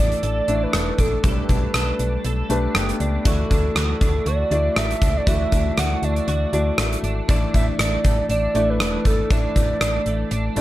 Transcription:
Already playing: A1 E3 A3 D4 E4 A4 D5
0.12 closed hi-hat
0.23 A1 A4 D5, closed hi-hat
0.48 A1 A3 D4 E4 C#5, closed hi-hat
0.55 D5
0.63 B4
0.73 E1 A3, cross-stick, closed hi-hat
0.98 A#1 D4 A4, kick, closed hi-hat
1.24 B1 G3 A3 D4 G4 A4 B4, kick, closed hi-hat
1.49 B1 D4, kick, closed hi-hat
1.74 B1 A4, cross-stick, closed hi-hat
1.99 B1 D4, closed hi-hat
2.24 B1 A4, closed hi-hat
2.49 B1 A3 D4 G4 B4 A5, closed hi-hat
2.75 F#1 B3 G5, cross-stick, closed hi-hat
2.89 closed hi-hat
3.00 C#2 D4 D5, closed hi-hat
3.25 D2 E3 A3 E4 F#4 A4 D5, kick, closed hi-hat
3.51 D2 D4, kick, closed hi-hat
3.75 D2 F#4, cross-stick, closed hi-hat
4.01 D2 D4, kick, closed hi-hat
4.26 D2 F#4 D5, closed hi-hat
4.51 D2 A3 D4 E4 F#4 D5, closed hi-hat
4.76 A1 A3 E5, cross-stick, closed hi-hat
4.91 closed hi-hat
5.02 C#2 D4, kick, closed hi-hat
5.17 D5
5.27 D2 E3 A3 E4 F#4 D5 E5, kick, closed hi-hat
5.52 D2 D4, kick, closed hi-hat
5.77 D2 F#4 F#5, cross-stick, closed hi-hat
6.02 D2 D4 D5, closed hi-hat
6.16 closed hi-hat
6.28 D2 F#4, closed hi-hat
6.52 D2 A3 D4 E4 F#4 D5, closed hi-hat
6.78 A1 A3, cross-stick, closed hi-hat
6.92 closed hi-hat
7.03 G#1 D4, closed hi-hat
7.28 A1 E3 A3 D4 E4 D5, kick, closed hi-hat
7.54 A1 A3 E5, kick, closed hi-hat
7.79 A1 D4 D5, cross-stick, closed hi-hat
8.04 A1 A3, kick, closed hi-hat
8.29 A1 D4 D5, closed hi-hat
8.55 A1 A3 D4 E4 D5, closed hi-hat
8.70 B4
8.80 E1 E3, cross-stick, closed hi-hat
9.05 G#1 A3 A4, kick, closed hi-hat
9.30 A1 E3 A3 D4 E4 D5, kick, closed hi-hat
9.56 A1 A3, kick, closed hi-hat
9.81 A1 D4, cross-stick, closed hi-hat
10.06 A1 A3, closed hi-hat
10.31 A1 D4, closed hi-hat
10.56 A1 G3 A3 D4 E4 D5, closed hi-hat

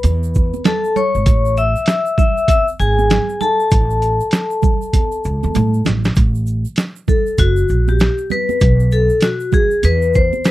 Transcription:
Already playing: B4 B5
0.03 E2, closed hi-hat, high conga, shaker
0.23 shaker
0.34 kick, shaker
0.54 high conga, shaker
0.64 A4 A5, snare, closed hi-hat, low conga, shaker
0.84 shaker
0.96 C#5 C#6, low conga, shaker
1.15 G#1, shaker
1.26 A1, kick, closed hi-hat, shaker
1.46 shaker
1.57 E5 E6, shaker
1.76 shaker
1.86 snare, closed hi-hat, shaker
2.06 shaker
2.18 E5 E6, kick, low conga, shaker
2.37 shaker
2.48 E5 E6, kick, closed hi-hat, high conga, shaker
2.68 shaker
2.80 G#1 G#4 G#5, shaker
2.99 high conga, shaker
3.10 snare, closed hi-hat, low conga, shaker
3.29 shaker
3.41 A4 A5, low conga, shaker
3.42 shaker
3.60 shaker
3.71 A1, kick, closed hi-hat, shaker
3.90 shaker
4.02 closed hi-hat, shaker
4.20 shaker
4.31 snare, closed hi-hat, shaker
4.51 shaker
4.62 kick, low conga, shaker
4.82 shaker
4.93 kick, closed hi-hat, high conga, shaker
5.12 shaker
5.24 C#2, shaker
5.43 E2, high conga, shaker
5.55 A2, closed hi-hat, low conga, shaker
5.74 shaker
5.85 A1, snare, closed hi-hat, low conga, shaker
5.87 shaker
6.04 snare, shaker
6.15 A1, kick, closed hi-hat, shaker
6.35 shaker
6.46 shaker
6.65 shaker
6.76 snare, closed hi-hat, shaker
6.96 shaker
7.08 A4, kick, low conga, shaker
7.26 shaker
7.38 F#1 F#4, kick, closed hi-hat, high conga, shaker
7.57 shaker
7.68 A#1, shaker
7.70 shaker
7.88 G4, high conga, shaker
7.99 snare, closed hi-hat, shaker
8.18 shaker
8.30 B4, high conga, low conga, shaker
8.32 shaker
8.49 high conga, shaker
8.60 B1, kick, closed hi-hat, shaker
8.80 shaker
8.91 A4, shaker
9.09 shaker
9.21 F#4, snare, closed hi-hat, shaker
9.40 shaker
9.52 G#4, kick, low conga, shaker
9.71 shaker
9.83 E2 B4, closed hi-hat, high conga, shaker
10.02 shaker
10.14 C5, kick, shaker
10.33 high conga, shaker
10.45 B4, snare, closed hi-hat, shaker

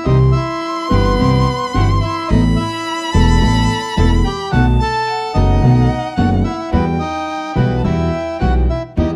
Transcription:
0.04 C2 C3 E3 G3 C4 D#4 E4 G4 D#5 C6
0.32 E4 E5
0.89 G1 G2 E3 G3 B3 C4 E4 G4 B4
1.19 C2 C3 E3 G3 C4 E4 G4
1.74 G1 G2 E3 G3 C4 E4 F#4 G4 F#5
2.01 E4 E5
2.28 A1 A2 E3 A3 B3 D#4 E4 A4 D#5 B5
2.56 E4 E5
3.13 E1 E2 E3 A3 B3 E4 A4 A5
3.41 A1 A2 E3 A3 B3 E4 A4
3.96 E1 E2 E3 A3 B3 E4 A4 A5
4.25 G4 G5
4.52 B1 B2 D#3 A3 B3 D#4 F#4 A4 F#5 A5
4.80 A4 A5
5.09 F#5
5.34 F#1 F#2 D#3 A3 B3 D#4 F#4 A4 D#5
5.62 B1 B2 D#3 A3 B3 D#4 F#4 A4
6.16 F#1 F#2 D#3 A3 B3 D#4 F#4 A4 F#5
6.44 E4 E5
6.72 E2 E3 G3 B3 E4 F#4 B4 G5
7.00 D#4 D#5
7.55 B1 B2 E3 G3 B3 E4 F#4 B4
7.78 A5
7.84 E2 E3 G3 B3 E4 F#4 E5 G5
8.40 B1 B2 E3 G3 B3 E4 F#4 F#5
8.70 E4 E5
8.97 E2 E3 G3 B3 D#4 E4 G4 D#5

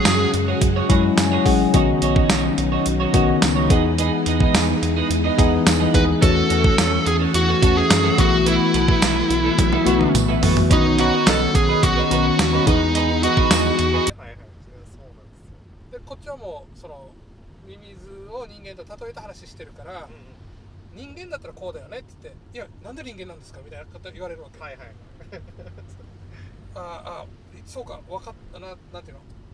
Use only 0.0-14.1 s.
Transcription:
Already playing: C#3 F#3 G#3 C#4 F#4 G#4
0.05 F#2 F#4 G#4 C#5, snare, closed hi-hat, tambourine
0.20 muted clean electric guitar stroke
0.34 F#2, muted clean electric guitar stroke, closed hi-hat
0.48 F#4 G#4 C#5
0.62 F#2, muted clean electric guitar stroke, kick, closed hi-hat
0.76 F#4 G#4 C#5
0.88 F#2 F#3 G#3 C#4 E4 F#4 G#4 C#5, kick, closed hi-hat
1.04 muted clean electric guitar stroke
1.17 F#2 G#5, muted clean electric guitar stroke, snare, closed hi-hat, tambourine
1.32 F#4 G#4 C#5
1.44 A1 F#3 G#3 C#4 G#4 C#5 F#5, kick, open hi-hat
1.60 muted clean electric guitar stroke
1.73 B1 D#3 F#3 B3 C#4 D#4 F#4 C#5, kick, closed hi-hat
1.89 muted clean electric guitar stroke
2.02 B1 D#4 F#4 C#5, closed hi-hat
2.16 D#4 F#4 C#5, kick
2.30 B1 D#4 F#4 C#5, snare, closed hi-hat, tambourine
2.45 muted clean electric guitar stroke
2.58 B1, muted clean electric guitar stroke, closed hi-hat
2.72 D#4 F#4 C#5
2.86 B1, muted clean electric guitar stroke, closed hi-hat
3.00 D#4 F#4 C#5
3.13 B1 D#3 B3 C#4 D#4 F#4 C#5, kick, closed hi-hat
3.28 muted clean electric guitar stroke
3.42 C#2, muted clean electric guitar stroke, snare, closed hi-hat, tambourine
3.56 D#4 F#4 C#5
3.69 E2 E3 G#3 B3 D#4 G#4, kick, closed hi-hat
3.84 muted clean electric guitar stroke
3.98 B3 D#4 G#4, closed hi-hat
4.13 muted clean electric guitar stroke
4.26 E2 B3 D#4 G#4, closed hi-hat
4.40 B3 D#4 G#4, kick
4.54 E2 B3 D#4 G#4, snare, closed hi-hat, tambourine
4.69 muted clean electric guitar stroke
4.82 E2, muted clean electric guitar stroke, closed hi-hat
4.96 B3 D#4 G#4
5.10 E2, muted clean electric guitar stroke, closed hi-hat
5.24 B3 D#4 G#4
5.37 E2 E3 B3 D#4 G#4, kick, closed hi-hat
5.53 muted clean electric guitar stroke
5.67 E2, muted clean electric guitar stroke, snare, closed hi-hat, tambourine
5.80 B3 D#4 G#4
5.94 D#2 E3 B3 D#4 G#4 B4, kick, closed hi-hat
6.08 muted clean electric guitar stroke
6.21 E2 E3 A3 C#4 F#4 A4, kick, closed hi-hat
6.36 muted clean electric guitar stroke
6.49 E2 C#4 F#4 A4, closed hi-hat
6.63 C#4 F#4 A4, kick
6.77 E2 C#4 F#4 A4, snare, closed hi-hat, tambourine
6.92 muted clean electric guitar stroke
7.05 E2 G#4, muted clean electric guitar stroke, closed hi-hat
7.20 C#4 F#4 A4
7.34 E2 F#4, muted clean electric guitar stroke, closed hi-hat
7.48 C#4 F#4 A4
7.62 E2 E3 A3 C#4 F#4 A4, kick, closed hi-hat
7.76 G#4, muted clean electric guitar stroke
7.90 F#2, muted clean electric guitar stroke, snare, closed hi-hat, tambourine
8.03 C#4 F#4 A4
8.18 B1 E3 A3 B3 E4 F#4 A4, kick, closed hi-hat
8.32 muted clean electric guitar stroke
8.46 B3 E4 A4, closed hi-hat
8.61 muted clean electric guitar stroke
8.74 B1 B3 E4 A4, closed hi-hat
8.88 B3 E4 A4, kick
9.02 B1 B3 E4 A4, snare, closed hi-hat, tambourine
9.16 muted clean electric guitar stroke
9.30 B1, muted clean electric guitar stroke, closed hi-hat
9.44 B3 E4 A4
9.58 B1, muted clean electric guitar stroke, kick, closed hi-hat, high tom
9.72 B3 E4 A4, high tom
9.85 B1 E3 A3 B3 E4 F#4 A4, closed hi-hat
10.00 muted clean electric guitar stroke, mid tom
10.14 B1, muted clean electric guitar stroke, closed hi-hat, mid tom, tambourine
10.28 B3 E4 A4
10.41 A1 E3 A3 B3 E4 F#4 A4, floor tom, open hi-hat
10.56 muted clean electric guitar stroke, floor tom
10.70 B1 D#3 B3 C#4 D#4 F#4 B4, kick, closed hi-hat
10.84 muted clean electric guitar stroke
10.98 C#4 D#4 F#4 B4, closed hi-hat
11.13 C#4 D#4 B4
11.26 B1 C#4 D#4 A4 B4, snare, closed hi-hat, tambourine
11.41 muted clean electric guitar stroke
11.55 B1 G#4, muted clean electric guitar stroke, kick, closed hi-hat
11.69 C#4 D#4 B4
11.83 B1 F#4, muted clean electric guitar stroke, kick, closed hi-hat
11.97 C#4 D#4 B4
12.10 B1 D#3 B3 C#4 D#4 F#4 B4, closed hi-hat
12.25 muted clean electric guitar stroke
12.39 D#2, muted clean electric guitar stroke, snare, closed hi-hat, tambourine
12.53 C#4 D#4 B4
12.66 E2 E3 G#3 B3 D#4 G#4 B4, kick, closed hi-hat
12.81 muted clean electric guitar stroke
12.95 D#4 G#4 B4, closed hi-hat
13.10 muted clean electric guitar stroke
13.23 D#4 F#4 G#4 B4, closed hi-hat
13.37 D#4 G#4 B4, kick
13.51 E2 D#4 G#4 B4, snare, closed hi-hat, tambourine
13.66 muted clean electric guitar stroke
13.79 E2, muted clean electric guitar stroke, closed hi-hat
13.94 D#4 G#4 B4

